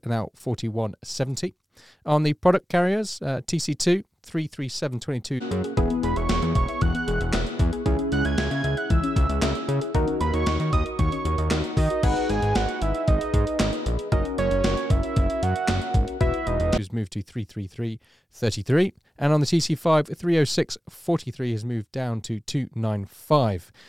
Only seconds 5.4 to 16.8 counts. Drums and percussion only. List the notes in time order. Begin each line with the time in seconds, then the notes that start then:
5.51 closed hi-hat
5.64 closed hi-hat
5.77 kick, closed hi-hat
5.90 closed hi-hat
6.03 closed hi-hat
6.16 closed hi-hat
6.29 snare, closed hi-hat
6.42 closed hi-hat
6.55 kick, closed hi-hat
6.68 closed hi-hat
6.81 kick, closed hi-hat
6.95 closed hi-hat
7.08 closed hi-hat
7.21 closed hi-hat
7.33 snare, clap, closed hi-hat
7.47 closed hi-hat
7.59 kick, closed hi-hat
7.73 closed hi-hat
7.86 kick, closed hi-hat
7.99 closed hi-hat
8.12 closed hi-hat
8.25 closed hi-hat
8.38 snare, closed hi-hat
8.51 closed hi-hat
8.64 closed hi-hat
8.77 closed hi-hat
8.90 kick, closed hi-hat
9.04 closed hi-hat
9.16 kick, closed hi-hat
9.30 closed hi-hat
9.42 snare, clap, closed hi-hat
9.55 closed hi-hat
9.69 closed hi-hat
9.81 closed hi-hat
9.95 kick, closed hi-hat
10.08 closed hi-hat
10.21 closed hi-hat
10.34 closed hi-hat
10.46 snare, closed hi-hat
10.60 closed hi-hat
10.73 kick, closed hi-hat
10.86 closed hi-hat
10.99 kick, closed hi-hat
11.12 closed hi-hat
11.25 closed hi-hat
11.38 closed hi-hat
11.51 snare, clap, closed hi-hat
11.64 closed hi-hat
11.77 kick, open hi-hat
11.90 closed hi-hat
12.03 kick, closed hi-hat, crash
12.16 closed hi-hat
12.29 closed hi-hat
12.42 closed hi-hat
12.55 snare, closed hi-hat
12.69 closed hi-hat
12.82 closed hi-hat
12.95 closed hi-hat
13.08 kick, closed hi-hat
13.21 closed hi-hat
13.34 kick, closed hi-hat
13.47 closed hi-hat
13.60 snare, clap, closed hi-hat
13.73 closed hi-hat
13.86 closed hi-hat
13.99 closed hi-hat
14.12 kick, closed hi-hat
14.25 closed hi-hat
14.38 closed hi-hat
14.51 closed hi-hat
14.64 snare, closed hi-hat
14.77 closed hi-hat
14.90 kick, closed hi-hat
15.03 closed hi-hat
15.16 kick, closed hi-hat
15.30 closed hi-hat
15.43 closed hi-hat
15.56 closed hi-hat
15.68 snare, clap, closed hi-hat
15.82 closed hi-hat
15.94 kick, closed hi-hat
16.08 closed hi-hat
16.21 kick, closed hi-hat
16.34 closed hi-hat
16.47 closed hi-hat
16.60 closed hi-hat
16.73 snare, closed hi-hat